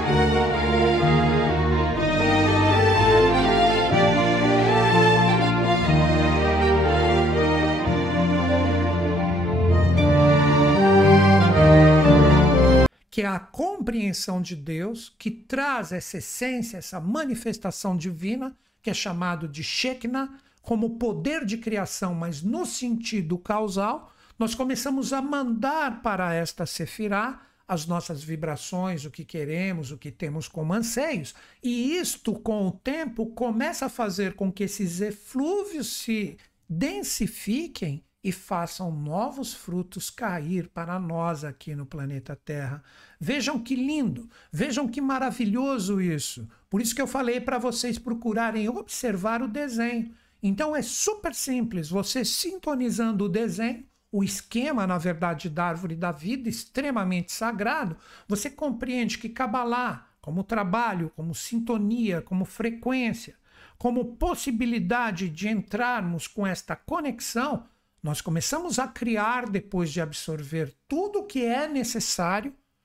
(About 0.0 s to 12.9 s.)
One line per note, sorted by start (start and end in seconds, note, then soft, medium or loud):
0.00 0.29 A#3 soft
0.00 0.77 A#4 soft
0.05 0.48 D2 medium
0.05 1.04 D3 medium
0.05 0.54 F#4 medium
0.05 0.27 A#4 medium
0.05 0.53 F#5 medium
0.29 0.77 G#3 soft
0.29 0.77 A#3 soft
0.29 1.25 A#3 soft
0.29 1.00 A#4 medium
0.53 0.96 D2 medium
0.53 1.49 F4 medium
0.53 1.04 G#4 soft
0.53 1.47 F5 medium
0.78 1.02 G#3 soft
0.78 1.01 A#3 soft
0.78 1.72 A#4 soft
1.01 1.44 D#2 medium
1.01 1.99 D#3 medium
1.01 1.24 A#3 soft
1.01 1.24 D#4 soft
1.01 1.48 G#4 medium
1.25 1.72 A#3 soft
1.25 2.20 A#3 soft
1.25 1.72 D#4 soft
1.49 1.91 D#2 medium
1.49 1.99 F#4 soft
1.49 1.73 F#4 medium
1.72 1.96 A#3 soft
1.72 1.96 D#4 soft
1.72 1.97 F4 medium
1.72 2.71 A#4 soft
1.97 2.92 G1 medium
1.97 2.98 G2 medium
1.97 2.67 D#4 medium
1.97 2.21 D#4 medium
1.97 2.20 D#4 medium
1.97 2.67 D#5 medium
2.20 2.46 A#3 soft
2.20 2.98 A#3 soft
2.20 2.46 G4 soft
2.20 2.46 A#4 medium
2.45 2.71 D#4 soft
2.45 2.98 G4 medium
2.45 2.71 A4 medium
2.70 2.96 A#3 soft
2.70 2.95 G4 medium
2.70 2.96 G4 soft
2.70 3.31 A4 medium
2.70 2.98 A#4 soft
2.70 3.31 A5 medium
2.95 3.92 A1 medium
2.95 3.94 A2 medium
2.95 3.18 A3 soft
2.95 3.18 D#4 medium
2.95 3.43 F4 medium
3.20 3.94 C4 soft
3.20 3.44 C4 medium
3.20 3.44 F4 soft
3.31 3.43 G4 medium
3.31 3.44 G5 medium
3.43 3.68 A3 soft
3.43 3.68 D#4 soft
3.43 4.40 F4 soft
3.43 3.92 F4 medium
3.43 3.67 G4 medium
3.43 3.92 F5 medium
3.67 3.92 C4 soft
3.67 3.92 F4 soft
3.67 3.91 A4 medium
3.67 3.93 D#5 soft
3.91 5.84 A#1 medium
3.91 4.62 A#2 medium
3.91 5.90 A#2 medium
3.91 4.64 D4 medium
3.91 4.14 D4 medium
3.91 4.15 G4 medium
3.91 4.65 D5 medium
4.16 4.41 A#3 soft
4.16 5.15 A#3 soft
4.16 4.40 F4 medium
4.16 4.41 F4 soft
4.41 4.67 D4 soft
4.41 5.38 F4 soft
4.41 4.91 G4 medium
4.66 4.92 A#3 soft
4.66 4.92 F4 soft
4.66 5.26 A4 medium
4.66 5.62 D5 soft
4.66 5.28 A5 medium
4.91 5.90 F3 soft
4.91 5.15 D4 soft
4.91 5.14 F4 medium
5.16 5.40 A#3 soft
5.16 6.10 A#3 soft
5.16 6.34 F4 medium
5.16 5.40 F4 soft
5.27 5.39 G4 soft
5.27 5.40 G5 medium
5.39 5.64 D4 soft
5.39 5.62 F4 medium
5.39 5.89 F4 soft
5.39 5.48 F5 medium
5.63 5.88 A#3 soft
5.63 5.71 F4 medium
5.63 5.88 F4 soft
5.63 5.89 D5 soft
5.63 5.87 F5 medium
5.87 7.82 D#2 medium
5.87 7.88 D#3 medium
5.87 7.32 G3 medium
5.87 7.32 A#3 medium
5.87 6.59 D#4 medium
5.87 6.61 D#5 medium
6.11 7.09 A#3 soft
6.36 7.34 G4 soft
6.36 6.60 G4 medium
6.60 6.84 G4 medium
6.60 6.85 A#4 medium
6.60 7.59 A#4 soft
6.60 6.69 G5 medium
6.84 7.89 D#4 soft
6.84 7.35 F4 medium
6.84 7.10 A4 medium
6.84 7.34 F5 medium
7.08 8.94 A#3 soft
7.08 7.34 G4 soft
7.34 7.86 G3 soft
7.34 7.85 A#3 soft
7.34 7.85 D#4 medium
7.34 7.89 G4 soft
7.34 7.60 A#4 medium
7.34 7.85 D#5 medium
7.60 7.86 G4 soft
7.60 8.38 A#4 soft
7.86 9.72 F2 soft
7.86 8.61 F2 medium
7.86 8.90 F3 soft
7.86 8.34 A#3 soft
7.86 9.44 D4 soft
7.86 9.66 F4 soft
7.86 9.41 D5 medium
8.13 8.64 F4 soft
8.38 8.63 C4 medium
8.38 8.94 A#4 soft
8.65 8.91 A#3 soft
8.65 9.17 F4 soft
8.91 8.99 F2 soft
8.91 11.04 F3 soft
8.91 9.18 A3 soft
9.00 9.07 F2 soft
9.17 9.44 G3 soft
9.17 10.48 F4 soft
9.22 9.29 F2 soft
9.30 9.37 F2 soft
9.38 9.44 F2 soft
9.44 9.51 F2 soft
9.44 9.70 A3 soft
9.44 9.99 A4 soft
9.53 9.59 F2 soft
9.61 9.66 F2 soft
9.68 9.75 F2 medium
9.68 9.97 A#3 soft
9.68 9.99 C5 soft
9.68 9.82 D#5 medium
9.68 9.95 D#5 soft
9.76 9.82 F2 medium
9.83 9.90 F2 medium
9.95 10.73 D2 medium
9.95 11.04 A#2 medium
9.95 10.72 D3 medium
9.95 10.73 D3 medium
9.95 10.73 D4 medium
9.95 10.75 D5 medium
9.95 10.05 D6 medium
10.14 11.04 A#3 soft
10.23 11.01 A#5 medium
10.32 10.84 A#4 soft
10.49 11.04 F4 soft
10.67 11.04 F5 soft
10.75 11.39 G2 medium
10.75 11.39 G3 medium
10.75 11.39 G4 medium
10.75 11.40 G5 medium
10.86 11.05 A#4 soft
11.03 12.06 D#3 medium
11.03 11.52 C6 medium
11.19 12.06 G3 soft
11.36 11.52 F3 medium
11.36 11.53 F3 medium
11.36 12.86 C5 soft
11.36 11.45 F5 medium
11.41 11.53 F4 medium
11.41 11.53 F5 medium
11.51 12.02 D#2 medium
11.51 12.02 D#3 medium
11.51 12.03 D#3 medium
11.51 12.03 D#4 medium
11.51 11.86 G4 soft
11.51 12.03 D#5 medium
11.51 12.03 G5 medium
11.70 12.06 G5 soft
11.87 12.06 G4 soft
12.03 12.54 D2 medium
12.03 12.53 D3 medium
12.03 12.54 D3 medium
12.03 12.86 F3 medium
12.03 12.55 D4 medium
12.03 12.55 D5 medium
12.03 12.54 D5 medium
12.03 12.12 A5 medium
12.21 12.86 F4 soft
12.30 12.38 A#5 medium
12.38 12.86 A4 soft
12.54 12.86 C2 medium
12.54 12.86 C3 medium
12.54 12.86 C4 medium
12.54 12.86 C5 medium
12.54 12.86 F5 medium
12.54 12.86 C6 medium
12.71 12.86 C6 medium